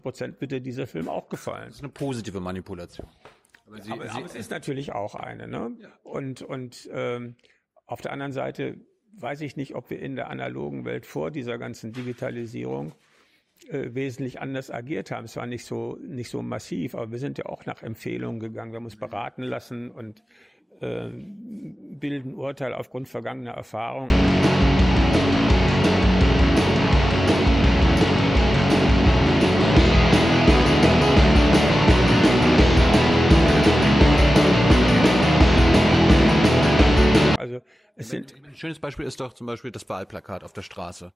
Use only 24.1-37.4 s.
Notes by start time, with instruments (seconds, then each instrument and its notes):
24.10 picked electric bass F#1, overdriven electric guitar F#2 C#3 F#3 A3 C#4
24.23 picked electric bass F#1, overdriven electric guitar C#4
24.28 overdriven electric guitar F#3 A3, ride
24.42 picked electric bass F#1, overdriven electric guitar F#2 C#3, snare, ride, tambourine
24.46 overdriven electric guitar F#3 A3 C#4
24.61 picked electric bass F#1, overdriven electric guitar F#3 A3 C#4, kick, ride
24.77 picked electric bass E1, overdriven electric guitar C#3 F#3 A3 C#4, kick, ride
24.95 picked electric bass E2, overdriven electric guitar F#3 A3 C#4, kick, ride
25.13 picked electric bass F#1, overdriven electric guitar F#2 C#3 F#3 A3 C#4, snare, ride, tambourine
25.30 picked electric bass A1, overdriven electric guitar F#3 A3 C#4, ride
25.47 picked electric bass F#1, overdriven electric guitar F#2 C#3 F#3 A3 C#4, kick, ride
25.66 picked electric bass F#1, overdriven electric guitar F#3 A3 C#4, ride
25.83 picked electric bass F#1, overdriven electric guitar F#2 C#3 F#3 A3 C#4, snare, ride, tambourine
26.02 picked electric bass F#1, overdriven electric guitar A3 C#4, kick, ride
26.06 overdriven electric guitar F#3
26.21 picked electric bass E1, overdriven electric guitar C#3 F#3 A3 C#4, kick, ride
26.39 picked electric bass E2, overdriven electric guitar A3 C#4, kick, ride
26.43 overdriven electric guitar F#3
26.56 picked electric bass F#1, overdriven electric guitar F#2 C#3 F#3, snare, ride, tambourine
26.60 overdriven electric guitar A3 C#4
26.76 picked electric bass A1, overdriven electric guitar A3 C#4, ride
26.81 overdriven electric guitar F#3
26.92 picked electric bass F#1, overdriven electric guitar F#2 C#3 F#3, kick, ride
26.97 overdriven electric guitar A3 C#4
27.10 picked electric bass F#1, overdriven electric guitar A3 C#4, ride
27.15 overdriven electric guitar F#3
27.26 picked electric bass F#1, overdriven electric guitar F#2 C#3 F#3 A3 C#4, snare, ride, tambourine
27.46 picked electric bass F#1, overdriven electric guitar F#3 A3 C#4, kick, ride
27.64 picked electric bass E1, overdriven electric guitar C#3 F#3 A3 C#4, kick, ride
27.82 picked electric bass E2, overdriven electric guitar F#3 A3 C#4, kick, ride
27.97 picked electric bass F#1, overdriven electric guitar F#2 C#3, tambourine
28.01 overdriven electric guitar F#3 A3 C#4, snare, ride
28.15 picked electric bass A1, overdriven electric guitar A3 C#4, ride
28.21 overdriven electric guitar F#3
28.34 picked electric bass F#1, overdriven electric guitar F#2 C#3 F#3 A3 C#4, kick, ride
28.54 picked electric bass F#1, overdriven electric guitar F#3 A3 C#4, ride
28.69 picked electric bass F#1, overdriven electric guitar F#2 C#3 F#3 A3 C#4, snare, ride, tambourine
28.87 picked electric bass F#1, overdriven electric guitar F#3 A3 C#4, kick, ride
29.04 picked electric bass E1, overdriven electric guitar C#3 F#3 A3 C#4, kick, snare
29.23 picked electric bass E2, overdriven electric guitar F#3 A3 C#4, snare
29.40 picked electric bass F#1, overdriven electric guitar F#2 C#3 F#3 A3 C#4, snare, tambourine
29.59 picked electric bass A1, overdriven electric guitar F#3 A3 C#4, snare
29.76 picked electric bass E1, overdriven electric guitar E3 G#3 B3 E4 G#4, kick, snare, crash, tambourine
29.93 picked electric bass E1, overdriven electric guitar E3 G#3 B3 E4 G#4, kick
30.11 picked electric bass E1, overdriven electric guitar E3 G#3 B3 E4 G#4, snare, open hi-hat, tambourine
30.29 picked electric bass E1, overdriven electric guitar E3 G#3 B3 E4 G#4, tambourine
30.47 picked electric bass D2, overdriven electric guitar E3 G#3 B3 E4 G#4, kick, snare, open hi-hat, tambourine
30.65 picked electric bass D2, overdriven electric guitar E3 G#3 B3 E4 G#4, tambourine
30.82 picked electric bass E1, overdriven electric guitar E3 G#3 B3 E4 G#4, snare, open hi-hat, tambourine
31.00 picked electric bass C#2, overdriven electric guitar E3 G#3 B3 E4 G#4, tambourine
31.17 picked electric bass D2, overdriven electric guitar D3 F#3 A3 D4, kick, snare, open hi-hat, tambourine
31.35 picked electric bass D2, overdriven electric guitar D3 F#3 A3 D4, kick, tambourine
31.51 picked electric bass D2, overdriven electric guitar D3 F#3 A3 D4, snare, open hi-hat, tambourine
31.68 picked electric bass A1, overdriven electric guitar D3 F#3 A3
31.72 overdriven electric guitar D4, tambourine
31.88 picked electric bass B1, overdriven electric guitar B2 F#3 B3 D4, kick, snare, open hi-hat, tambourine
32.04 picked electric bass A1, tambourine
32.08 overdriven electric guitar B2 F#3 B3 D4
32.22 picked electric bass B1, snare, open hi-hat, tambourine
32.26 overdriven electric guitar B2 F#3 B3 D4
32.41 picked electric bass D#2, overdriven electric guitar B2 F#3, tambourine
32.45 overdriven electric guitar B3 D4
32.58 picked electric bass E1, overdriven electric guitar E3 G#3 B3 E4, kick, snare, tambourine, crash
32.76 picked electric bass E1, overdriven electric guitar E3 G#3 B3, kick, tambourine
32.80 overdriven electric guitar E4
32.93 picked electric bass E1, overdriven electric guitar E3 G#3 B3, snare, open hi-hat, tambourine
32.98 overdriven electric guitar E4
33.12 picked electric bass E1, overdriven electric guitar E3, tambourine
33.16 overdriven electric guitar G#3 B3 E4
33.29 picked electric bass D2, overdriven electric guitar E3 G#3 B3 E4, kick, snare, open hi-hat, tambourine
33.45 picked electric bass D2, overdriven electric guitar E3 G#3 B3 E4, tambourine
33.64 picked electric bass E1, overdriven electric guitar E3 G#3 B3 E4, snare, open hi-hat, tambourine
33.82 picked electric bass C#2, overdriven electric guitar E3 G#3 B3 E4, tambourine
33.99 picked electric bass D2, overdriven electric guitar D3 F#3 A3 D4, kick, snare, open hi-hat
34.15 picked electric bass D2, overdriven electric guitar D3 F#3 A3 D4, kick, tambourine
34.34 picked electric bass D2, overdriven electric guitar D3 F#3 A3 D4, snare, open hi-hat, tambourine
34.51 picked electric bass A#1, overdriven electric guitar D3 F#3 A3 D4
34.70 picked electric bass B1, overdriven electric guitar B2 F#3 B3 D4, kick, snare, open hi-hat, tambourine
34.84 picked electric bass A1, overdriven electric guitar B2 F#3 B3 D4, tambourine
35.04 picked electric bass B1, overdriven electric guitar B2 F#3 B3 D4, snare, open hi-hat, tambourine
35.22 picked electric bass D#2, overdriven electric guitar B2 F#3 B3 D4, tambourine
35.40 picked electric bass E1, overdriven electric guitar E3 G#3 B3 E4, kick, snare, tambourine, crash
35.57 picked electric bass E1, overdriven electric guitar E3 G#3 B3 E4, kick, tambourine
35.74 picked electric bass E1, overdriven electric guitar E3 G#3 B3 E4, snare, open hi-hat, tambourine
35.91 picked electric bass E1, overdriven electric guitar E3 G#3 B3 E4, tambourine
36.09 picked electric bass D2, overdriven electric guitar E3 G#3 B3 E4, kick, snare, open hi-hat, tambourine
36.25 picked electric bass D2, overdriven electric guitar E3
36.29 overdriven electric guitar G#3 B3 E4, tambourine
36.43 picked electric bass E1, overdriven electric guitar E3 G#3 B3 E4, snare, open hi-hat, tambourine
36.61 picked electric bass D2, overdriven electric guitar E3 G#3 B3 E4, tambourine
36.79 picked electric bass D2, overdriven electric guitar D3 F#3 A3 D4, kick, snare, open hi-hat, tambourine
36.96 picked electric bass D2, overdriven electric guitar D3 F#3 A3 D4, kick, tambourine
37.15 picked electric bass D2, overdriven electric guitar D3 F#3 A3 D4, snare, open hi-hat, tambourine
37.32 picked electric bass C#2, overdriven electric guitar D3, tambourine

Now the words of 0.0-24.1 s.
Prozent bitte dieser Film auch gefallen. Das ist eine positive Manipulation. Aber, Sie, aber, Sie, aber es ist natürlich auch eine. Ne? Ja. Und, und ähm, auf der anderen Seite weiß ich nicht, ob wir in der analogen Welt vor dieser ganzen Digitalisierung äh, wesentlich anders agiert haben. Es war nicht so nicht so massiv, aber wir sind ja auch nach Empfehlungen gegangen. Wir haben uns beraten lassen und äh, bilden Urteil aufgrund vergangener Erfahrung.